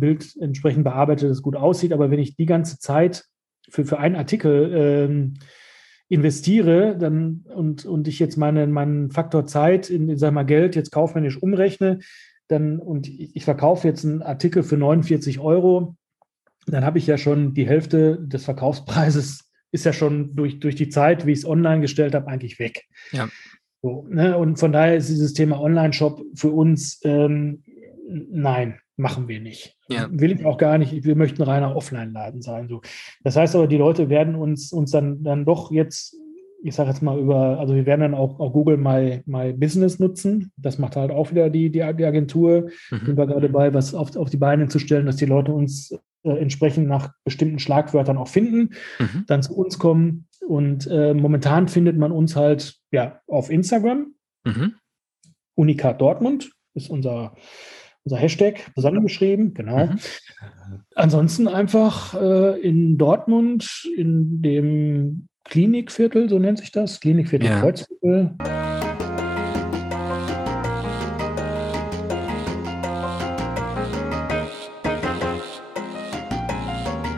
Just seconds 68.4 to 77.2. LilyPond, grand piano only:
<<
  \new Staff \with { instrumentName = "Grand piano" } { \time 4/4 \key f \minor \tempo 4 = 164 <ees ees' ees''>4 <aes aes' aes''>4 <f f' f''>8 <aes aes' aes''>4 <f' f'' f'''>8~ | <f' f'' f'''>8 <c' c'' c'''>8 <f f' f''>8 <bes bes' bes''>4 <aes aes' aes''>4 <ees' ees'' ees'''>8 | <ees ees' ees''>4 <aes aes' aes''>4 <f f' f''>8 <aes aes' aes''>4 <f' f'' f'''>8~ | <f' f'' f'''>8 <c' c'' c'''>8 <f f' f''>8 <bes bes' bes''>4 <aes aes' aes''>4 <ees' ees'' ees'''>8 |
<ees' aes' bes'>8 r4 <ees' aes' bes'>8 <f' aes' c''>8 <f' aes' c''>8 r4 | r8 ees''8 f''8 g''8 aes''8 f''8 des''8 bes'8 | }
  \new Staff \with { instrumentName = "Grand piano" } { \clef bass \time 4/4 \key f \minor r1 | r1 | r1 | r1 |
r1 | <f aes c'>4. r8 <des aes c'>2 | }
>>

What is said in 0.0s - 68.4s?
ein Bild entsprechend bearbeitet, das gut aussieht. Aber wenn ich die ganze Zeit für, für einen Artikel ähm, investiere dann und, und ich jetzt meine, meinen Faktor Zeit in, in sag mal, Geld jetzt kaufmännisch umrechne, dann und ich, ich verkaufe jetzt einen Artikel für 49 Euro, dann habe ich ja schon die Hälfte des Verkaufspreises ist ja schon durch, durch die Zeit, wie ich es online gestellt habe, eigentlich weg. Ja. So, ne? Und von daher ist dieses Thema Online-Shop für uns ähm, nein, machen wir nicht. Ja. Will ich auch gar nicht. Wir möchten reiner Offline-Laden sein. So. Das heißt aber, die Leute werden uns, uns dann, dann doch jetzt, ich sage jetzt mal über, also wir werden dann auch, auch Google My, My Business nutzen. Das macht halt auch wieder die, die, die Agentur. Mhm. Sind wir gerade dabei, was auf, auf die Beine zu stellen, dass die Leute uns äh, entsprechend nach bestimmten Schlagwörtern auch finden, mhm. dann zu uns kommen. Und äh, momentan findet man uns halt ja auf Instagram. Mhm. Unikat Dortmund ist unser unser Hashtag zusammengeschrieben, genau. Mhm. Ansonsten einfach äh, in Dortmund, in dem Klinikviertel, so nennt sich das, Klinikviertel ja. Kreuzviertel,